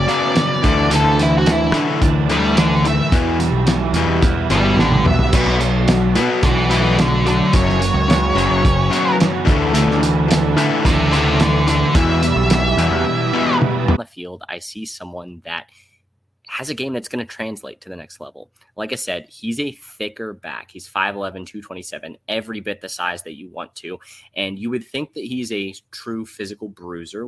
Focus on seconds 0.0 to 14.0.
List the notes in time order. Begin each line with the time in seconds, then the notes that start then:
Already playing: C#3 F#3 C#4 D5
0.07 F#2 C#3 F#3 B3, closed hi-hat
0.36 F#2 C#3 F#3, snare, closed hi-hat
0.63 D2 D3 E3 A3, kick, closed hi-hat
0.90 D2 D3 E3 A3, closed hi-hat
0.96 A4
1.04 D2
1.18 D3 E3, closed hi-hat
1.23 E4
1.38 F#4
1.46 D3 E3, snare, closed hi-hat
1.52 E4
1.72 D3 E3 A3, closed hi-hat
2.01 D2 D3 E3 D4, kick, closed hi-hat
2.29 D3 E3 A3 D5 G5, closed hi-hat
2.56 D3 E3 A4 D5, snare, closed hi-hat
2.84 D3 E3 A3 E5, closed hi-hat
3.11 E2 B2 E3, kick, closed hi-hat
3.39 E2 B2 G3, closed hi-hat
3.52 B1
3.67 E2 B2 E3, snare, closed hi-hat
3.93 E2 B2 E3 G3, closed hi-hat
4.07 E2
4.22 E2 B2 E4, kick, closed hi-hat
4.50 G1 E2 B2 E3 B3 D5 G5, closed hi-hat
4.76 A1 E2 B2 G3 A4, snare
4.80 D5
4.92 high tom
5.04 B1 E2 B2 B3 E5, mid tom
5.19 floor tom
5.32 B1 B2 F#3 B3 F#4 A4 D5, kick, closed hi-hat, crash
5.46 B1, snare
5.60 B2 F#3, closed hi-hat
5.88 B2 F#3, snare, closed hi-hat
6.15 B2 F#3 B3, closed hi-hat
6.43 B1 B2 F#3 D4 B4 E5, kick, closed hi-hat
6.70 B2 F#3 A3 B3 B4 E5, closed hi-hat
6.98 B2 F#3 A4 D5, snare, closed hi-hat
7.26 B2 F#3 A3 A4 D5, closed hi-hat
7.52 F#1 F#2 C#3 F#3 B4 C#5, kick, closed hi-hat
7.69 snare
7.80 F#2 C#3 F#3, closed hi-hat
7.94 C#2
8.08 F#2 C#3, snare, closed hi-hat
8.35 F#1 F#2 C#3 F#3, closed hi-hat
8.50 F#1
8.63 F#1 F#2 C#3 C#4, kick, closed hi-hat
8.90 F#2 C#3 F#3 B3, closed hi-hat
9.17 F#2 C#3 F#3, closed hi-hat
9.21 snare
9.43 D2 D3 E3 A3 D4 A4 E5
9.47 D3, kick, closed hi-hat
9.73 D2 D3 E3 A3, closed hi-hat
9.87 D2, snare
10.01 D3 E3, closed hi-hat
10.28 D3 E3, snare, closed hi-hat
10.56 D3 E3 A3, closed hi-hat
10.84 D2 D3 E3 D4 C5 E5, kick, closed hi-hat
11.11 D3 E3 A3 C5 E5, closed hi-hat
11.38 D3 E3 A4 D5, snare, closed hi-hat
11.67 D3 E3 A3 A4 D5, closed hi-hat
11.95 E2 B2 E3 B3 G4 E5, kick, closed hi-hat
12.23 E2 B2 G3, closed hi-hat
12.36 B1
12.50 E2 B2 E3, snare, closed hi-hat
12.78 E2 B2 E3 G3, closed hi-hat
12.91 E2
13.04 E2 B2 E4
13.33 E2 B2 E3 B3
13.61 E2 B2 G3, high tom
13.88 E2 B2 B3, mid tom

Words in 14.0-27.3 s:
the field, I see someone that has a game that's going to translate to the next level. Like I said, he's a thicker back. He's 5'11, 227, every bit the size that you want to. And you would think that he's a true physical bruiser,